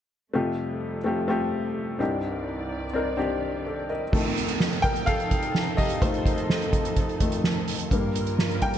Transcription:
0.33 1.98 F2 medium
0.33 1.96 F2 medium
0.33 4.09 C3 soft
0.33 1.96 C3 soft
0.33 1.98 G3 soft
0.33 1.98 A3 medium
0.33 0.97 A3 medium
0.33 0.98 C4 soft
0.33 0.98 F4 medium
0.33 0.98 G4 medium
1.04 1.26 A3 medium
1.04 1.26 C4 medium
1.04 1.27 F4 soft
1.04 1.27 G4 medium
1.28 2.00 A3 medium
1.28 1.97 C4 medium
1.28 2.00 F4 medium
1.28 1.99 G4 medium
1.99 3.85 C2 medium
1.99 4.11 C2 medium
1.99 3.85 G2 medium
1.99 4.11 D#3 medium
1.99 2.84 C4 medium
1.99 2.84 D4 medium
1.99 2.85 D#4 medium
1.99 2.85 G4 medium
1.99 4.11 D5 medium
2.93 3.15 C4 medium
2.93 3.16 D4 medium
2.93 3.16 D#4 medium
2.93 3.16 A#4 medium
3.17 4.02 C4 medium
3.17 4.03 D4 medium
3.17 4.03 D#4 medium
3.17 4.03 G4 medium
3.67 3.89 A4 soft
3.67 3.89 D5 soft
3.90 4.35 A#4 soft
3.90 4.34 D#5 soft
4.13 4.80 F2 soft
4.13 7.87 F2 medium
4.13 7.87 C3 medium
4.13 4.80 D#3 soft
4.13 4.81 A3 medium
4.13 7.87 D#4 medium
4.13 7.87 A4 medium
4.13 kick medium
4.13 crash medium
4.13 downlifter medium
4.37 closed hi-hat medium
4.48 closed hi-hat soft
4.60 snare loud
4.73 closed hi-hat soft
4.82 4.90 A#4 medium
4.82 4.88 G5 loud
4.82 kick medium
4.82 closed hi-hat medium
4.96 closed hi-hat soft
5.06 5.75 A4 medium
5.06 5.74 F5 loud
5.06 kick medium
5.06 closed hi-hat medium
5.20 closed hi-hat soft
5.31 kick medium
5.31 closed hi-hat medium
5.43 closed hi-hat soft
5.55 snare medium
5.77 6.01 G4 medium
5.77 6.00 D#5 medium
5.77 kick medium
5.77 open hi-hat medium
5.90 closed hi-hat soft
6.02 7.20 F2 medium
6.02 7.20 D#3 soft
6.02 7.20 A3 medium
6.02 6.93 D#4 medium
6.02 6.93 C5 medium
6.02 kick loud
6.02 closed hi-hat medium
6.14 closed hi-hat soft
6.26 kick medium
6.26 closed hi-hat medium
6.38 closed hi-hat soft
6.50 snare loud
6.62 closed hi-hat soft
6.73 kick medium
6.73 closed hi-hat medium
6.85 closed hi-hat soft
6.96 kick medium
6.96 closed hi-hat medium
7.09 closed hi-hat soft
7.20 7.42 F2 soft
7.20 7.42 D#3 soft
7.20 7.42 A3 medium
7.20 kick medium
7.20 closed hi-hat medium
7.32 closed hi-hat medium
7.44 snare loud
7.68 snare soft
7.68 open hi-hat medium
7.80 closed hi-hat soft
7.91 8.23 G2 medium
7.91 8.78 G2 medium
7.91 8.78 D#3 medium
7.91 8.23 G3 soft
7.91 8.24 A#3 medium
7.91 8.78 F4 medium
7.91 8.78 A#4 medium
7.91 kick medium
7.91 closed hi-hat medium
8.15 closed hi-hat medium
8.27 closed hi-hat soft
8.39 snare loud
8.51 closed hi-hat soft
8.62 8.78 G2 soft
8.62 8.78 G3 soft
8.62 8.78 A#3 medium
8.62 8.78 A#4 medium
8.62 8.78 G5 loud
8.62 kick medium
8.62 closed hi-hat medium
8.74 closed hi-hat soft

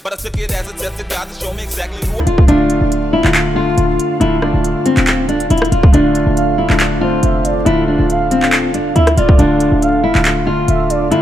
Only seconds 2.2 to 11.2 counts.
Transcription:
2.20 2.47 D3 loud
2.20 2.48 A3 medium
2.20 9.35 D4 medium
2.20 2.49 F4 loud
2.20 9.35 F4 medium
2.20 2.45 A4 medium
2.20 9.35 F5 medium
2.27 2.47 D1 loud
2.27 2.43 F4 medium
2.27 closed hi-hat medium
2.38 kick loud
2.47 2.80 D1 loud
2.47 2.74 D3 medium
2.47 2.75 A3 loud
2.47 3.09 D4 loud
2.47 2.75 F4 loud
2.47 5.90 A4 medium
2.47 closed hi-hat medium
2.70 closed hi-hat medium
2.80 3.23 D1 loud
2.80 3.15 D3 medium
2.80 3.16 A3 medium
2.80 3.16 F4 medium
2.92 closed hi-hat medium
3.13 3.29 E4 medium
3.23 3.76 D1 loud
3.23 3.50 D3 medium
3.23 3.50 A3 medium
3.23 3.51 F4 medium
3.23 clap medium
3.34 clap loud
3.34 closed hi-hat medium
3.55 4.08 D3 medium
3.55 4.09 A3 medium
3.55 4.17 F4 medium
3.55 4.09 F4 medium
3.78 3.98 D1 loud
3.78 closed hi-hat medium
3.99 closed hi-hat medium
4.20 4.53 D1 loud
4.20 4.47 D3 loud
4.20 4.47 A3 medium
4.20 4.37 E4 loud
4.20 4.48 F4 loud
4.20 closed hi-hat medium
4.42 4.59 D4 medium
4.42 cross-stick medium
4.53 4.75 D1 loud
4.53 5.23 D3 medium
4.53 5.23 A3 medium
4.53 5.24 F4 medium
4.64 closed hi-hat medium
4.86 5.26 C4 medium
4.86 closed hi-hat medium
4.97 5.48 D1 loud
4.97 clap medium
4.97 closed hi-hat soft
5.07 clap loud
5.07 closed hi-hat medium
5.28 5.45 D4 medium
5.28 closed hi-hat soft
5.40 closed hi-hat medium
5.50 5.71 D1 loud
5.50 5.67 E4 medium
5.50 closed hi-hat medium
5.58 closed hi-hat medium
5.62 cross-stick loud
5.62 closed hi-hat soft
5.72 5.93 D1 loud
5.72 5.88 F4 medium
5.72 closed hi-hat medium
5.83 kick medium
5.92 6.25 D1 loud
5.92 6.19 D3 loud
5.92 6.20 A3 loud
5.92 6.54 D4 loud
5.92 6.20 F4 loud
5.92 11.22 A4 medium
5.92 closed hi-hat medium
6.15 closed hi-hat medium
6.26 6.68 D1 loud
6.26 6.60 D3 medium
6.26 6.61 A3 medium
6.26 6.62 F4 medium
6.37 6.77 F5 medium
6.37 closed hi-hat medium
6.58 6.75 E4 medium
6.69 7.21 D1 loud
6.69 6.95 D3 medium
6.69 6.96 A3 medium
6.69 6.96 D4 medium
6.69 clap medium
6.80 clap loud
6.80 closed hi-hat medium
7.01 7.54 D3 medium
7.01 7.54 A3 medium
7.01 7.55 C4 medium
7.01 7.62 F4 medium
7.23 7.64 F1 loud
7.23 7.44 E5 medium
7.23 closed hi-hat medium
7.44 7.65 D5 medium
7.44 closed hi-hat medium
7.65 7.98 D1 loud
7.65 7.92 D3 loud
7.65 7.93 A3 medium
7.65 7.83 E4 loud
7.65 7.93 F4 loud
7.65 closed hi-hat medium
7.88 8.04 D4 medium
7.98 8.92 D1 loud
7.98 8.68 D3 medium
7.98 8.69 A3 medium
7.98 8.69 F4 medium
8.09 8.50 F5 medium
8.09 closed hi-hat medium
8.31 8.72 C4 medium
8.31 closed hi-hat medium
8.42 clap medium
8.52 clap loud
8.52 closed hi-hat medium
8.74 8.91 D4 medium
8.74 closed hi-hat medium
8.95 9.16 D2 loud
8.95 9.12 E4 medium
8.95 9.16 E5 medium
8.95 closed hi-hat medium
9.07 cross-stick loud
9.07 closed hi-hat medium
9.17 9.38 D1 loud
9.17 9.34 F4 medium
9.17 9.38 D5 medium
9.17 closed hi-hat medium
9.29 kick medium
9.38 9.71 D1 loud
9.38 9.65 D3 loud
9.38 9.65 A3 medium
9.38 11.22 D4 medium
9.38 10.00 D4 loud
9.38 11.22 F4 medium
9.38 9.66 F4 loud
9.38 11.22 F5 medium
9.38 closed hi-hat medium
9.60 closed hi-hat medium
9.71 10.13 D1 loud
9.71 10.06 D3 medium
9.71 10.06 A3 medium
9.71 10.07 F4 medium
9.82 10.23 F5 medium
9.82 closed hi-hat medium
10.04 10.20 E4 medium
10.14 10.66 D1 loud
10.14 10.40 D3 medium
10.14 10.41 A3 medium
10.14 10.41 F4 medium
10.14 clap medium
10.25 clap loud
10.25 closed hi-hat medium
10.45 10.99 D3 medium
10.45 11.00 A3 medium
10.45 11.08 F4 medium
10.45 11.00 F4 medium
10.68 11.11 D1 loud
10.68 10.89 E5 medium
10.68 closed hi-hat medium
10.90 11.10 D5 medium
10.90 closed hi-hat medium
11.10 11.22 D3 loud
11.10 11.22 A3 medium
11.10 11.22 E4 loud
11.10 11.22 F4 loud
11.10 closed hi-hat medium

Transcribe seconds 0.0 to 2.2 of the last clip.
But I took it as a test of God to show me exactly who